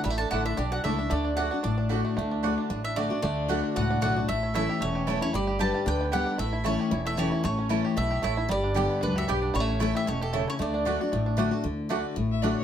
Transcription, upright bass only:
X:1
M:4/4
L:1/8
Q:"Swing" 1/4=228
K:D
V:1 name="Upright bass" clef=bass
A,,,2 A,,,2 B,,,2 C,,2 | D,,4 A,,,4 | D,,4 A,,,4 | D,,4 C,,2 B,,,2 |
A,,,4 E,,,4 | G,,,4 D,,4 | A,,,4 E,,,4 | A,,,4 B,,,2 A,,,2 |
G,,,4 C,,2 B,,,2 | A,,,4 E,,,4 | D,,4 A,,,4 | D,,4 A,,,4 |]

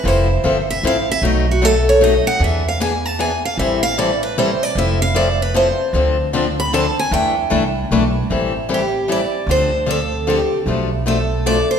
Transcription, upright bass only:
X:1
M:3/4
L:1/8
Q:"Swing" 1/4=153
K:Am
V:1 name="Upright bass" clef=bass
F,,,2 G,,,2 A,,,2 | B,,,6 | E,,6 | A,,,6 |
F,,,6 | D,,6 | E,,2 C,,2 B,,,2 | A,,,6 |
D,,6 | B,,,6 |]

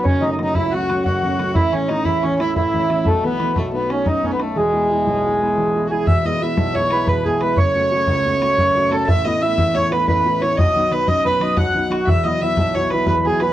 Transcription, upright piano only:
X:1
M:9/8
L:1/8
Q:3/8=120
K:E
V:1 name="Upright piano"
[F,,,F,,] [F,A,C] [F,A,C] C,, [F,A,C] [F,A,C] [F,,,F,,] [F,A,C] [F,A,C] | [A,,,A,,] [E,A,C] [E,A,C] E,, [E,A,C] [E,A,C] [A,,,A,,] [E,A,C] [E,A,C] | [B,,,B,,] [E,A,B,] [E,A,B,] [B,,,B,,] [A,B,D] [A,B,D] F,, [A,B,D] [A,B,D] | [E,,,E,,] [G,B,E] [G,B,E] B,,, [G,B,E] [G,B,E] [E,,,E,,] [G,B,E] [G,B,E] |
[E,,,E,,] [G,B,E] [G,B,E] B,,, [G,B,E] [G,B,E] [E,,,E,,] [G,B,E] [G,B,E] | [F,,,F,,] [A,CF] [A,CF] C,, [A,CF] [A,CF] [F,,,F,,] [A,CF] [A,CF] | [A,,,A,,] [A,B,E] [A,B,E] E,, [A,B,E] [A,B,E] [A,,,A,,] [A,B,E] [A,B,E] | [B,,,B,,] [F,B,D] [F,B,D] F,, [F,B,D] [F,B,D] [B,,,B,,] [F,B,D] [F,B,D] |
[E,,,E,,] [F,B,E] [F,B,E] B,,, [F,B,E] [F,B,E] [E,,,E,,] [F,B,E] [F,B,E] |]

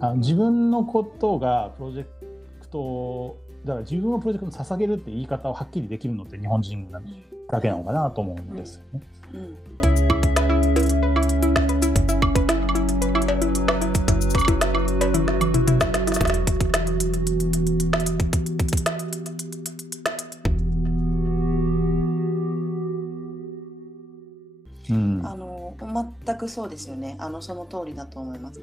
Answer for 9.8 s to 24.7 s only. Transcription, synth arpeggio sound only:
X:1
M:4/4
L:1/16
Q:1/4=113
K:Edor
V:1 name="Synth arpeggio sound"
E z E z B E z E z B E z E z B E | z E z B E z E z B E z E z B E z | E z B E z E z B E z E, E E E z E | z16 |
z16 | z16 | z16 |]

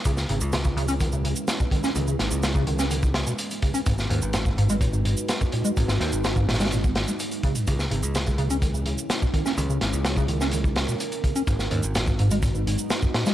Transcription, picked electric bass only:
X:1
M:4/4
L:1/16
Q:1/4=126
K:C#dor
V:1 name="Picked electric bass" clef=bass
C,,2 G,,, C,,8 z4 z | C,,2 G,,, C,,8 z4 z | G,,,2 D,, G,,,8 z4 z | G,,,2 D,, G,,,8 z4 z |
C,,2 G,,, C,,8 z4 z | C,,2 G,,, C,,8 z4 z | G,,,2 D,, G,,,8 z4 z |]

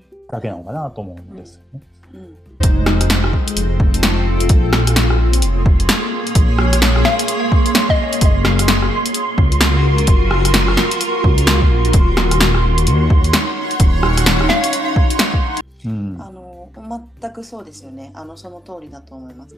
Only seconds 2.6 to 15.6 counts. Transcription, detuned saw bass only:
X:1
M:4/4
L:1/8
Q:"Swing 16ths" 1/4=129
K:Bbm
V:1 name="Detuned saw bass" clef=bass
F,,,3 z F,,,4 | B,,,4 F,,,2 z2 | B,,,3 z4 z | G,,,3 z2 D,,3 |
G,,,3 z2 D,,2 B,,, | E,,,4 E,,2 z2 | E,,,3 z4 z |]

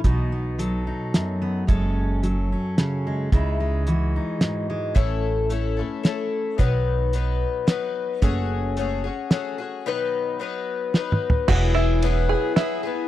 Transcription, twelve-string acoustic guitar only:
X:1
M:3/4
L:1/8
Q:1/4=110
K:E
V:1 name="Twelve-string acoustic guitar"
z6 | z6 | z6 | [A,,E,A,CEA]2 [A,CEA] [A,CEA] [A,CEA]2 |
[B,,D,F,B,DB]2 [F,B,DB]2 [F,B,DB]2 | [F,A,CFG]2 [A,CFG] [CFG] [A,CFG] [CFG] | [B,,D,F,B,DB]2 [F,B,DB]2 [F,B,DB]2 | [E,F,B,EG]2 [F,B,EG]2 [F,B,EG] [B,EG] |]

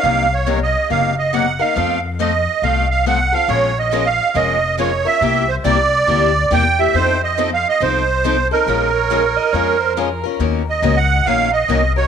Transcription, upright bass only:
X:1
M:4/4
L:1/8
Q:"Swing" 1/4=139
K:Bbm
V:1 name="Upright bass" clef=bass
C,,4 G,,,4 | F,,4 C,,4 | B,,,4 F,,,4 | C,,2 C,,2 =D,,2 =E,,2 |
F,,4 C,,4 | B,,,4 F,,4 | E,,2 D,,2 B,,,2 C,,2 |]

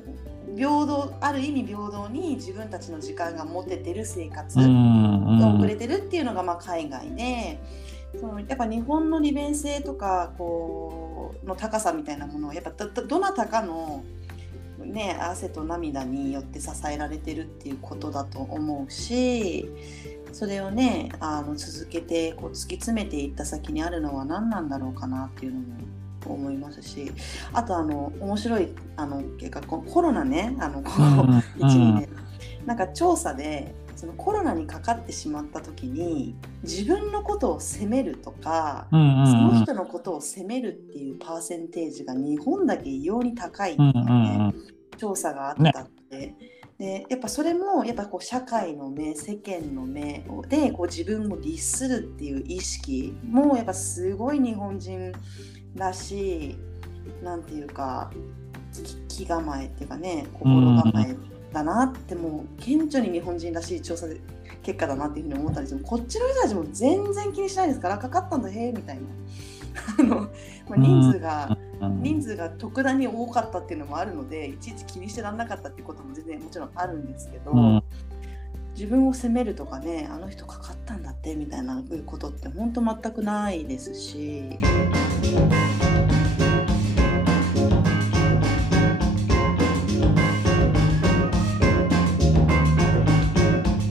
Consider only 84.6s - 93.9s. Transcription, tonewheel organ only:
X:1
M:4/4
L:1/8
Q:1/4=103
K:Bbm
V:1 name="Tonewheel organ"
z8 | z8 | z4 z a e2 | z8 |]
V:2 name="Tonewheel organ"
[E,A,DF] z [E,A,DF] z [E,A,DF] z [E,A,DF] z | [E,A,DF] z [E,A,DF] z [E,A,DF] z [E,A,DG] z | [E,A,DF] z [E,A,DF] z [E,A,DF] z [E,A,DF] z | [E,A,DF] z [E,A,DF] z [E,A,DF] z [E,A,DF] z |]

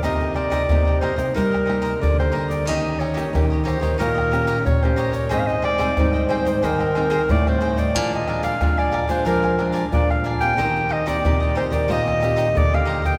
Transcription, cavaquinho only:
X:1
M:4/4
L:1/16
Q:1/4=91
K:Cm
V:1 name="Cavaquinho"
[EBce]2 [EBce] [EBce] z [Bce] [EBce] [Bce] [EBce] [Bce] [EBce] [EBce] z2 [EBce] [Bce] | [EG_de]2 [EGde] [EGde] z [Gde] [EGde] [Gde] [EGde] [Gde] [EGde] [EGde] z2 [EGde] [Gde] | [Aceg]2 [Aceg] [Aceg] z [ceg] [Aceg] [ceg] [Aceg] [ceg] [Aceg] [Aceg] z2 [Aceg] [ceg] | [DBda]2 [DBda] [DBda] z [Bda] [DBda] [Bda] [DBda] [Bda] [DBda] [DBda] z2 [DBda] [Bda] |
[EGce]2 [EGce] [EGce] z [Gce] [EGce] [Gce] [EGce] [Gce] [EGce] [EGce] z2 [EGce] [Gce] |]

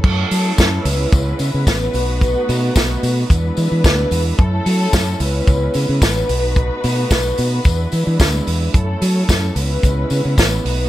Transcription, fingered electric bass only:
X:1
M:4/4
L:1/16
Q:1/4=110
K:F#m
V:1 name="Fingered electric bass" clef=bass
F,,2 F,2 F,,2 C,,2 C,,2 C, C, A,,,2 B,,,2- | B,,,2 B,,2 B,,,2 B,,2 E,,2 E, E, D,,2 E,,2 | F,,2 F,2 F,,2 C,,2 C,,2 C, C, A,,,2 B,,,2- | B,,,2 B,,2 B,,,2 B,,2 E,,2 E, E, D,,2 E,,2 |
F,,2 F,2 F,,2 C,,2 C,,2 C, C, A,,,2 B,,,2 |]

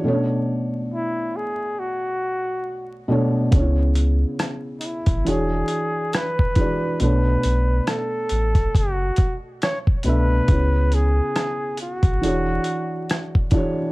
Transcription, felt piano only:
X:1
M:4/4
L:1/8
Q:"Swing 16ths" 1/4=69
K:Bdor
V:1 name="Felt piano"
[B,,A,CDc]3 z4 [B,,A,Dc] | [C,B,DEc]3 z [E,DFGc]2 z [E,DFGd] | [B,,A,Dc]3 z4 [B,,A,De] | [C,B,Ec]3 z [E,DFGc]2 z [E,DFGc] |]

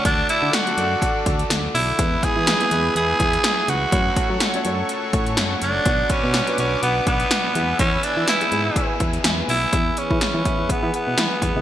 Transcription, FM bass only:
X:1
M:4/4
L:1/16
Q:"Swing 16ths" 1/4=124
K:Emix
V:1 name="FM bass" clef=bass
D,,2 z D, z2 F,,2 z2 D,,2 D,,2 B,,,2 | E,,2 z E,2 z E,,2 E,,2 E,,2 z2 C,,2 | F,,2 z F, z2 F,,2 z2 A,,2 F,,2 F,,,2 | B,,,2 z B,,2 z B,,,2 B,,,2 B,,,2 z2 E,,2 |
E,,2 z E, z2 G,,2 z2 E,,2 E,,2 B,,,2 | E,,2 z E, z E, z E,, E, E, z B,, E, z E,, C,, |]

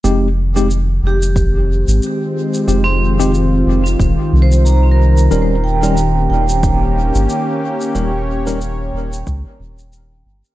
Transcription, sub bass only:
X:1
M:4/4
L:1/16
Q:"Swing 16ths" 1/4=91
K:Fm
V:1 name="Sub bass" clef=bass
F,,,6 F,,,4- F,,, A,,, z4 | F,,,6 F,,,2 E,,, z C,,6 | E,,,6 E,,,4- E,,, G,,, z4 | E,,,6 E,,,2 D,, z E,,,4 G,,, z |]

